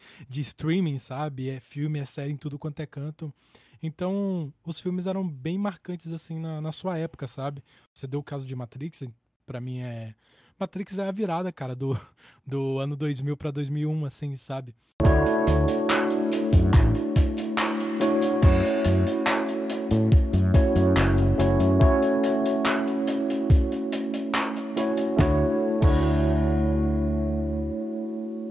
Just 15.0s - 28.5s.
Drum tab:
CC |----------------|x---------------|----------------|---x------------|
HH |xxxxxxxxxxxxxxxx|xxxxxxxxxxxxxxxx|xxxxxxxxxxxxxxxx|----------------|
TB |x-xxx-xxx-xxx-xx|----------------|----------------|----------------|
CP |----x---x---x---|----x-------x---|----x-------x---|----------------|
SD |----------------|----------------|----------------|o---------------|
BD |o------oo-o-----|o-------o-o-----|o-------o-------|o--o------------|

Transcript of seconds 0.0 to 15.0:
de streaming, sabe? É filme, é série em tudo quanto é canto. Então, os filmes eram bem marcantes, assim, na, na sua época, sabe? Você deu o caso de Matrix, para mim é... Matrix é a virada, cara, do, do ano 2000 para 2001, assim, sabe?